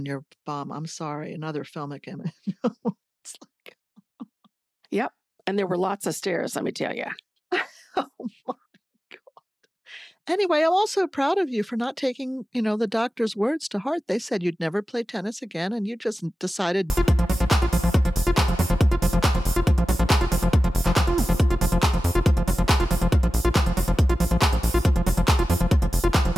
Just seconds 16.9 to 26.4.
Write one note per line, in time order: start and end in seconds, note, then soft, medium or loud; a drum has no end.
16.97 17.04 F1 loud
16.97 17.01 F4 loud
16.97 closed hi-hat soft
17.08 17.12 F3 loud
17.08 kick loud
17.08 closed hi-hat medium
17.19 17.25 A#1 medium
17.19 17.25 F3 medium
17.19 closed hi-hat soft
17.30 17.36 A#1 loud
17.30 17.32 F#3 loud
17.30 open hi-hat loud
17.40 17.47 A#1 medium
17.40 17.44 F3 loud
17.40 closed hi-hat soft
17.51 kick loud
17.51 clap loud
17.51 closed hi-hat medium
17.62 17.68 A#1 medium
17.62 17.66 F4 loud
17.62 closed hi-hat soft
17.73 17.79 A#1 loud
17.73 17.77 F3 loud
17.73 open hi-hat loud
17.83 17.90 A#1 medium
17.83 17.90 F3 medium
17.83 open hi-hat medium
17.94 17.97 F#3 loud
17.94 kick loud
17.94 closed hi-hat medium
18.05 18.12 F1 medium
18.05 18.09 F3 loud
18.05 closed hi-hat soft
18.16 18.22 F1 medium
18.16 open hi-hat loud
18.27 18.33 F1 medium
18.27 18.31 F4 loud
18.27 closed hi-hat soft
18.37 18.42 F3 loud
18.37 kick loud
18.37 clap loud
18.37 closed hi-hat medium
18.48 18.55 F1 medium
18.48 18.54 F3 medium
18.48 closed hi-hat soft
18.59 18.66 F2 loud
18.59 18.62 F#3 loud
18.59 open hi-hat loud
18.70 18.76 F1 loud
18.70 18.74 F3 loud
18.70 closed hi-hat soft
18.81 kick loud
18.81 closed hi-hat medium
18.91 18.98 F#1 medium
18.91 18.95 F4 medium
18.91 closed hi-hat soft
19.02 19.09 F1 loud
19.02 19.06 F3 loud
19.02 open hi-hat loud
19.13 19.20 F1 medium
19.13 19.19 F3 medium
19.13 closed hi-hat soft
19.24 19.26 F#3 loud
19.24 kick loud
19.24 clap loud
19.24 closed hi-hat medium
19.35 19.41 F1 medium
19.35 19.39 F3 loud
19.35 closed hi-hat soft
19.45 19.52 F1 loud
19.45 open hi-hat loud
19.56 19.63 F1 medium
19.56 19.60 F4 loud
19.56 closed hi-hat soft
19.67 19.71 F3 loud
19.67 kick loud
19.67 closed hi-hat medium
19.78 19.84 A#1 medium
19.78 19.84 F3 medium
19.78 closed hi-hat soft
19.89 19.95 A#1 loud
19.89 19.91 F#3 loud
19.89 open hi-hat loud
19.99 20.06 A#1 medium
19.99 20.03 F3 loud
19.99 closed hi-hat soft
20.10 kick loud
20.10 clap loud
20.10 closed hi-hat medium
20.21 20.27 F1 medium
20.21 20.25 F4 loud
20.21 closed hi-hat soft
20.32 20.38 F1 loud
20.32 20.36 F3 loud
20.32 open hi-hat loud
20.42 20.49 F1 medium
20.42 20.49 F3 medium
20.42 closed hi-hat soft
20.53 20.56 F#3 loud
20.53 kick loud
20.53 closed hi-hat medium
20.64 20.71 F1 medium
20.64 20.68 F3 loud
20.64 closed hi-hat soft
20.75 20.81 F1 loud
20.75 open hi-hat loud
20.86 20.92 F1 medium
20.86 20.92 F3 loud
20.86 clap soft
20.86 closed hi-hat soft
20.96 21.03 F3 medium
20.96 kick loud
20.96 clap loud
20.96 closed hi-hat medium
21.07 21.14 F1 medium
21.07 21.20 F4 medium
21.07 closed hi-hat soft
21.18 21.25 F1 loud
21.18 21.22 F3 medium
21.18 open hi-hat loud
21.29 21.35 F1 medium
21.29 21.33 F3 loud
21.29 open hi-hat medium
21.40 kick loud
21.40 closed hi-hat medium
21.50 21.57 F1 medium
21.50 21.54 F4 loud
21.50 closed hi-hat soft
21.61 21.68 F1 loud
21.61 21.65 F3 loud
21.61 open hi-hat loud
21.72 21.79 F1 medium
21.72 21.78 F3 medium
21.72 closed hi-hat soft
21.83 21.85 F#3 loud
21.83 kick loud
21.83 clap loud
21.83 closed hi-hat medium
21.94 22.00 F1 medium
21.94 21.98 F3 medium
21.94 closed hi-hat soft
22.04 22.11 F2 loud
22.04 open hi-hat loud
22.15 22.22 F1 medium
22.15 22.19 F4 loud
22.15 closed hi-hat soft
22.26 22.30 F3 loud
22.26 kick loud
22.26 closed hi-hat medium
22.37 22.43 F#1 medium
22.37 22.43 F3 medium
22.37 closed hi-hat soft
22.48 22.54 F1 loud
22.48 22.50 F#3 loud
22.48 open hi-hat loud
22.58 22.65 F1 medium
22.58 22.62 F3 medium
22.58 closed hi-hat soft
22.69 kick loud
22.69 clap loud
22.69 closed hi-hat medium
22.80 22.86 F1 medium
22.80 22.84 F4 loud
22.80 closed hi-hat soft
22.91 22.97 F1 loud
22.91 22.95 F3 loud
22.91 open hi-hat loud
23.02 23.08 F1 loud
23.02 23.08 F3 medium
23.02 closed hi-hat soft
23.12 23.15 F#3 loud
23.12 kick loud
23.12 closed hi-hat medium
23.23 23.30 A#1 medium
23.23 23.27 F3 medium
23.23 closed hi-hat soft
23.34 23.40 A#1 medium
23.34 open hi-hat loud
23.45 23.51 A#1 medium
23.45 23.49 F4 loud
23.45 closed hi-hat soft
23.55 23.59 F3 loud
23.55 kick loud
23.55 clap loud
23.55 closed hi-hat medium
23.66 23.73 F1 medium
23.66 23.72 F3 medium
23.66 closed hi-hat soft
23.77 23.84 F1 loud
23.77 23.79 F#3 medium
23.77 open hi-hat loud
23.88 23.94 F1 loud
23.88 23.92 F3 medium
23.88 closed hi-hat soft
23.99 kick loud
23.99 closed hi-hat medium
24.09 24.16 A#1 medium
24.09 24.13 F4 medium
24.09 closed hi-hat soft
24.20 24.27 A#1 loud
24.20 24.24 F3 loud
24.20 open hi-hat medium
24.31 24.38 A#1 medium
24.31 24.37 F3 medium
24.31 closed hi-hat soft
24.42 24.44 F#3 loud
24.42 kick loud
24.42 clap loud
24.42 closed hi-hat medium
24.53 24.59 A#1 medium
24.53 24.57 F3 medium
24.53 closed hi-hat soft
24.63 24.70 A#1 loud
24.63 open hi-hat loud
24.74 24.81 A#1 medium
24.74 24.78 F4 loud
24.74 open hi-hat medium
24.85 24.89 F3 loud
24.85 kick loud
24.85 closed hi-hat medium
24.96 25.02 F1 medium
24.96 25.02 F3 medium
24.96 closed hi-hat soft
25.06 25.13 F1 loud
25.06 25.09 F#3 loud
25.06 open hi-hat loud
25.17 25.24 F1 medium
25.17 25.21 F3 medium
25.17 closed hi-hat soft
25.28 kick loud
25.28 clap loud
25.28 closed hi-hat medium
25.39 25.45 F1 medium
25.39 25.43 F4 loud
25.39 closed hi-hat soft
25.50 25.56 F2 loud
25.50 25.54 F3 loud
25.50 open hi-hat loud
25.60 25.67 F1 medium
25.60 25.67 F3 medium
25.60 closed hi-hat soft
25.71 25.74 F#3 loud
25.71 kick loud
25.71 closed hi-hat medium
25.82 25.89 F#1 medium
25.82 25.86 F3 medium
25.82 closed hi-hat soft
25.93 25.99 F1 loud
25.93 open hi-hat loud
26.04 26.10 F1 medium
26.04 26.08 F4 loud
26.04 closed hi-hat soft
26.14 26.19 F3 loud
26.14 kick loud
26.14 clap loud
26.14 closed hi-hat medium
26.25 26.32 F1 medium
26.25 26.31 F3 medium
26.25 closed hi-hat soft